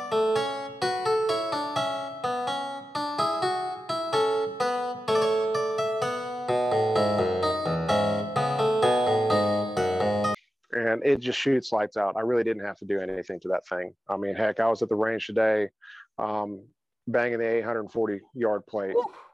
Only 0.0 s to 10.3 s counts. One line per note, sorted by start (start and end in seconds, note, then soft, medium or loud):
0.00 0.17 D5 medium
0.12 0.34 A3 medium
0.36 0.65 C#4 medium
0.36 0.65 C#5 medium
0.82 1.11 F#4 medium
0.82 1.05 B4 medium
1.06 1.28 A4 medium
1.29 1.52 E4 medium
1.29 1.58 C#5 medium
1.52 1.75 D4 medium
1.76 2.06 C#4 medium
1.76 3.14 E5 medium
2.24 2.47 B3 medium
2.47 2.77 C#4 medium
2.95 3.18 D4 medium
3.19 3.41 E4 medium
3.19 4.10 G#4 medium
3.42 3.72 F#4 medium
3.89 4.12 E4 medium
4.13 4.42 C#4 medium
4.13 4.42 A4 medium
4.60 4.90 B3 medium
4.60 4.90 B4 medium
5.08 5.99 A3 medium
5.08 5.12 C#5 medium
5.15 5.22 D5 medium
5.22 5.42 C#5 medium
5.55 5.78 D5 medium
5.78 6.01 E5 medium
6.02 6.93 B3 medium
6.02 7.86 F#5 medium
6.49 6.72 B2 medium
6.72 6.95 A2 medium
6.96 7.19 G#2 medium
6.96 7.25 E4 medium
7.19 7.48 F#2 medium
7.43 7.72 D#4 medium
7.66 7.89 E2 medium
7.89 8.18 G#2 medium
7.89 8.18 C#4 medium
7.89 8.81 E5 medium
8.36 8.65 C#3 medium
8.36 8.59 B3 medium
8.59 8.82 A3 medium
8.83 9.06 B2 medium
8.83 9.12 B3 medium
8.83 9.74 G#5 medium
9.07 9.30 A2 medium
9.30 9.59 G#2 medium
9.30 10.35 D#4 medium
9.77 10.00 F#2 medium
9.77 10.06 F#5 medium
10.00 10.30 G#2 medium
10.24 10.35 D#5 medium